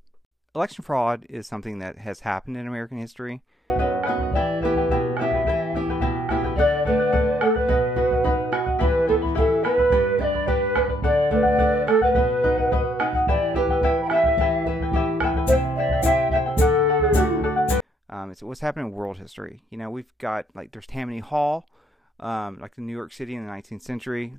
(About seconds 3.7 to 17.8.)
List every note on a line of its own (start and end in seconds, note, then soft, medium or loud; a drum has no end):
3.70 3.96 B3 soft
3.70 3.96 D#4 soft
3.70 3.96 F#4 medium
3.70 4.02 B4 medium
3.76 4.33 F#2 medium
3.76 4.03 B4 medium
3.76 4.05 D#5 medium
3.76 4.05 F#5 medium
3.76 bombo low medium
4.03 4.19 B4 medium
4.03 4.20 D#5 medium
4.03 4.20 F#5 medium
4.03 bombo rim soft
4.08 4.30 B3 soft
4.08 4.30 D#4 soft
4.08 4.30 F#4 soft
4.18 4.35 F#5 soft
4.18 bombo low soft
4.23 4.35 D#5 soft
4.31 4.59 D5 medium
4.31 4.60 E5 medium
4.31 4.61 G5 medium
4.31 bombo low medium
4.36 4.89 E3 medium
4.36 4.61 E4 medium
4.36 4.63 G4 medium
4.36 4.62 B4 medium
4.61 4.76 E4 medium
4.61 4.76 B4 medium
4.61 5.20 B4 medium
4.61 4.76 E5 soft
4.61 4.76 G5 soft
4.61 bombo low soft
4.65 5.08 B3 soft
4.65 5.08 E4 soft
4.65 5.08 G4 medium
4.74 4.90 B4 soft
4.74 4.91 G5 soft
4.74 bombo low soft
4.78 4.90 E4 soft
4.88 5.45 B2 medium
4.88 5.18 E4 medium
4.88 5.18 G4 medium
4.88 5.19 B4 medium
4.88 5.18 E5 medium
4.88 5.19 G5 medium
4.88 bombo low medium
5.17 5.32 E4 medium
5.17 5.33 B4 medium
5.17 5.74 E5 medium
5.17 5.32 E5 medium
5.17 5.33 G5 medium
5.17 bombo rim soft
5.21 5.42 B3 soft
5.21 5.42 E4 soft
5.21 5.42 G4 medium
5.31 5.46 E4 soft
5.31 5.46 B4 soft
5.31 5.46 G5 soft
5.31 bombo low soft
5.45 5.74 E4 medium
5.45 5.74 G4 medium
5.45 5.75 B4 medium
5.45 5.73 E5 medium
5.45 5.75 G5 medium
5.45 bombo low medium
5.49 6.02 E3 medium
5.73 6.20 B3 soft
5.73 5.88 E4 soft
5.73 6.20 E4 soft
5.73 6.20 G4 soft
5.73 5.89 B4 soft
5.73 5.88 E5 soft
5.73 5.89 G5 medium
5.73 bombo low soft
5.87 6.01 E4 soft
5.87 6.01 B4 soft
5.87 6.01 G5 medium
5.87 bombo low soft
6.00 6.56 B2 medium
6.00 6.29 E4 medium
6.00 6.29 G4 medium
6.00 6.30 B4 medium
6.00 6.29 E5 medium
6.00 6.30 G5 medium
6.00 bombo low medium
6.29 6.52 B3 soft
6.29 6.44 E4 medium
6.29 6.53 E4 soft
6.29 6.53 G4 soft
6.29 6.44 B4 medium
6.29 6.44 E5 medium
6.29 6.43 G5 medium
6.29 bombo rim soft
6.29 bombo low soft
6.43 6.59 E4 soft
6.43 6.58 B4 soft
6.43 6.58 G5 medium
6.43 bombo low soft
6.56 7.12 D3 medium
6.56 6.84 A4 medium
6.56 6.83 D5 loud
6.56 6.84 D5 medium
6.56 6.85 D5 medium
6.56 6.85 F#5 medium
6.56 bombo low medium
6.84 7.13 A3 medium
6.84 6.99 A4 medium
6.84 7.45 B4 medium
6.84 7.45 D5 medium
6.84 7.00 D5 soft
6.84 6.98 F#5 medium
6.84 bombo low soft
6.99 7.11 D5 soft
6.99 7.12 F#5 soft
7.12 7.40 D3 medium
7.12 7.40 A4 medium
7.12 7.41 D5 medium
7.12 7.41 F#5 medium
7.12 bombo low medium
7.41 7.69 A3 soft
7.41 7.55 A4 medium
7.41 7.57 A4 medium
7.41 7.59 A4 medium
7.41 7.56 D5 medium
7.41 7.54 F#5 medium
7.41 bombo rim soft
7.55 8.53 B4 medium
7.55 8.54 B4 medium
7.55 7.69 D5 soft
7.55 7.68 F#5 medium
7.55 bombo low medium
7.68 8.77 B2 medium
7.68 7.95 B4 medium
7.68 7.96 D#5 medium
7.68 7.96 F#5 medium
7.68 bombo low medium
7.96 8.24 F#4 medium
7.96 8.11 B4 soft
7.96 8.11 D#5 soft
7.96 8.10 F#5 medium
7.96 bombo low soft
8.11 8.23 D#5 soft
8.11 8.24 F#5 soft
8.11 bombo low medium
8.24 8.52 D#4 medium
8.24 8.51 B4 medium
8.24 8.51 D#5 medium
8.24 8.51 F#5 medium
8.24 bombo low medium
8.52 8.80 F#4 medium
8.52 8.66 B4 medium
8.52 8.66 D#5 medium
8.52 8.65 F#5 medium
8.52 bombo rim medium
8.66 8.79 D#5 soft
8.66 8.79 F#5 soft
8.66 bombo low medium
8.79 9.36 E3 medium
8.79 9.06 E4 medium
8.79 9.08 G4 medium
8.79 9.07 B4 medium
8.79 9.07 E5 medium
8.79 9.06 G5 medium
8.79 9.07 B5 medium
8.79 bombo low medium
9.07 9.36 B3 medium
9.07 9.22 E4 soft
9.07 9.15 A4 medium
9.07 9.22 E5 medium
9.07 9.22 G5 soft
9.07 9.21 B5 soft
9.07 bombo low soft
9.22 9.34 E4 soft
9.22 9.35 E5 soft
9.22 9.34 B5 medium
9.22 bombo low soft
9.35 9.64 E3 medium
9.35 9.63 E4 medium
9.35 9.63 G4 medium
9.35 9.67 A4 medium
9.35 9.62 E5 medium
9.35 9.42 F#5 medium
9.35 9.62 G5 medium
9.35 9.63 B5 medium
9.35 bombo low medium
9.41 9.65 E5 medium
9.63 9.92 B3 soft
9.63 9.78 E4 medium
9.63 9.75 A#4 medium
9.63 10.23 B4 medium
9.63 9.78 E5 medium
9.63 9.78 G5 medium
9.63 9.77 B5 medium
9.63 bombo rim soft
9.75 10.22 B4 medium
9.75 9.91 B5 medium
9.75 bombo low soft
9.79 9.91 E4 soft
9.79 9.92 E5 soft
9.90 11.00 G2 medium
9.90 10.20 G4 medium
9.90 10.20 B4 medium
9.90 10.20 D5 medium
9.90 10.19 G5 medium
9.90 10.20 B5 medium
9.90 bombo low medium
10.19 10.46 D4 medium
10.19 10.34 B4 medium
10.19 10.50 D5 medium
10.19 10.33 D5 medium
10.19 10.26 E5 medium
10.19 10.34 G5 soft
10.19 10.33 B5 soft
10.19 bombo low soft
10.25 10.48 D5 medium
10.34 10.47 B4 soft
10.34 10.47 D5 soft
10.34 10.47 B5 soft
10.34 bombo low soft
10.47 10.75 G4 soft
10.47 10.76 G4 medium
10.47 10.89 B4 medium
10.47 10.74 B4 medium
10.47 10.90 B4 medium
10.47 10.75 D5 medium
10.47 10.74 G5 medium
10.47 10.76 B5 medium
10.47 bombo low medium
10.75 11.03 D4 soft
10.75 10.89 B4 medium
10.75 10.89 D5 medium
10.75 10.89 G5 medium
10.75 10.88 B5 medium
10.75 bombo rim soft
10.75 bombo low soft
10.88 11.04 B4 soft
10.88 11.03 D5 soft
10.88 11.03 B5 soft
10.88 bombo low soft
11.02 11.59 D3 medium
11.02 11.30 A4 medium
11.02 11.31 D5 medium
11.02 11.30 D5 medium
11.02 11.31 F#5 medium
11.02 bombo low medium
11.31 11.58 A3 medium
11.31 11.44 A4 medium
11.31 11.85 B4 medium
11.31 11.83 D5 medium
11.31 11.43 D5 soft
11.31 11.42 F#5 soft
11.31 bombo low soft
11.43 11.57 D5 soft
11.43 11.58 F#5 soft
11.43 bombo low soft
11.58 11.87 D3 medium
11.58 11.86 A4 medium
11.58 11.87 D5 medium
11.58 11.87 F#5 medium
11.58 bombo low medium
11.87 12.14 A3 soft
11.87 12.01 A4 medium
11.87 12.05 A4 medium
11.87 12.04 A4 medium
11.87 12.01 D5 medium
11.87 12.01 F#5 medium
11.87 bombo rim soft
12.01 12.99 B4 medium
12.01 12.14 D5 soft
12.01 12.14 F#5 soft
12.01 bombo low medium
12.15 13.23 B2 medium
12.15 12.41 B4 medium
12.15 12.42 D#5 medium
12.15 12.43 F#5 medium
12.15 bombo low medium
12.42 12.70 D#4 medium
12.42 12.56 B4 soft
12.42 12.57 D#5 medium
12.42 12.56 F#5 medium
12.42 bombo low soft
12.57 12.71 D#5 soft
12.57 12.71 F#5 soft
12.57 bombo low soft
12.72 12.99 F#4 medium
12.72 12.98 B4 medium
12.72 12.98 D#5 medium
12.72 12.99 F#5 medium
12.72 bombo low medium
12.99 13.26 D#4 medium
12.99 13.13 B4 medium
12.99 13.13 D#5 medium
12.99 13.13 F#5 medium
12.99 bombo rim soft
13.13 13.28 D#5 soft
13.13 13.27 F#5 soft
13.13 bombo low medium
13.27 14.36 E3 medium
13.27 13.54 E4 medium
13.27 13.55 G4 medium
13.27 13.54 B4 medium
13.27 13.58 D5 medium
13.27 13.53 E5 medium
13.27 13.54 G5 medium
13.27 13.57 G5 medium
13.27 bombo low medium
13.54 13.68 E4 medium
13.54 13.82 G4 medium
13.54 14.01 B4 medium
13.54 13.69 B4 medium
13.54 14.04 B4 medium
13.54 13.68 E5 soft
13.54 13.69 G5 medium
13.54 bombo low soft
13.67 13.83 G5 medium
13.67 bombo low medium
13.72 13.83 E4 soft
13.72 13.84 B4 soft
13.81 14.09 E4 medium
13.81 14.11 E4 medium
13.81 14.10 G4 medium
13.81 14.11 B4 medium
13.81 14.11 E5 medium
13.81 14.11 G5 medium
13.81 bombo low medium
14.02 14.11 G5 medium
14.02 14.10 B5 medium
14.09 14.37 G4 medium
14.09 14.65 E5 medium
14.09 bombo rim soft
14.13 14.26 E4 medium
14.13 14.26 B4 medium
14.13 14.25 E5 medium
14.13 14.25 G5 medium
14.24 14.39 B4 soft
14.24 14.39 G5 soft
14.24 bombo low medium
14.28 14.39 E4 soft
14.37 15.45 E3 medium
14.37 14.67 E4 medium
14.37 14.66 G4 medium
14.37 14.67 B4 medium
14.37 14.66 E5 medium
14.37 14.67 G5 medium
14.37 bombo low medium
14.65 14.80 E4 soft
14.65 14.93 B4 medium
14.65 14.80 B4 soft
14.65 14.80 E5 medium
14.65 14.81 G5 soft
14.65 bombo low soft
14.79 14.95 B4 soft
14.79 14.94 G5 medium
14.79 bombo low soft
14.83 14.95 E4 soft
14.92 15.22 E4 medium
14.92 15.20 G4 soft
14.92 15.21 G4 medium
14.92 15.22 E5 medium
14.92 bombo low medium
14.96 15.22 B4 medium
14.96 15.22 G5 medium
15.20 15.36 E4 medium
15.20 15.47 B4 soft
15.20 15.36 B4 medium
15.20 15.36 E5 medium
15.20 bombo rim medium
15.20 bombo low soft
15.25 15.36 G5 medium
15.34 15.50 B4 soft
15.34 15.49 G5 medium
15.34 bombo low medium
15.38 15.50 E4 soft
15.47 16.56 C3 medium
15.47 15.54 C5 medium
15.47 15.55 E5 medium
15.47 bombo low medium
15.47 shaker medium
15.52 15.77 E4 medium
15.52 15.78 G4 medium
15.52 15.78 C5 medium
15.52 15.77 E5 medium
15.52 15.78 G5 medium
15.76 15.91 E4 medium
15.76 15.91 C5 medium
15.76 16.06 D5 medium
15.76 16.04 E5 medium
15.76 15.91 E5 medium
15.76 15.91 G5 medium
15.89 16.05 C5 soft
15.89 16.05 G5 soft
15.89 bombo low medium
15.94 16.04 E4 soft
16.02 16.56 C4 soft
16.02 16.57 E4 soft
16.02 16.32 E4 medium
16.02 16.57 G4 medium
16.02 16.32 G4 medium
16.02 16.32 C5 medium
16.02 16.30 E5 loud
16.02 16.32 E5 medium
16.02 16.31 G5 medium
16.02 bombo low medium
16.02 shaker loud
16.07 16.33 G5 medium
16.29 16.37 E5 medium
16.29 16.38 G5 medium
16.29 bombo low medium
16.34 16.46 E4 medium
16.34 16.46 C5 medium
16.34 16.46 E5 medium
16.34 16.45 G5 medium
16.46 16.60 E4 soft
16.46 16.59 C5 soft
16.46 16.59 G5 medium
16.57 17.65 D3 medium
16.57 17.37 A4 medium
16.57 17.38 A4 medium
16.57 16.87 A4 medium
16.57 bombo low medium
16.57 shaker loud
16.61 16.87 D5 medium
16.61 16.88 F#5 medium
16.88 17.01 A4 medium
16.88 17.01 D5 medium
16.88 17.02 F#5 medium
16.99 17.15 F#5 soft
16.99 bombo low soft
17.04 17.15 D5 soft
17.12 17.67 A3 soft
17.12 17.67 D4 soft
17.12 17.68 F#4 medium
17.12 17.42 A4 medium
17.12 bombo low medium
17.12 shaker medium
17.17 17.43 D5 medium
17.17 17.43 F#5 medium
17.40 17.56 A4 medium
17.40 17.55 F#5 medium
17.40 bombo low soft
17.44 17.56 D5 medium
17.56 17.69 D5 soft
17.56 17.69 F#5 soft
17.68 17.80 G2 medium
17.68 17.80 G4 medium
17.68 17.80 B4 medium
17.68 17.80 D5 medium
17.68 17.80 G5 medium
17.68 17.80 B5 medium
17.68 bombo low medium
17.68 shaker loud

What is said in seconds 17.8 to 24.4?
Um, it's what's happened in world history. You know, we've got like there's Tammany Hall, um, like the New York City in the 19th century.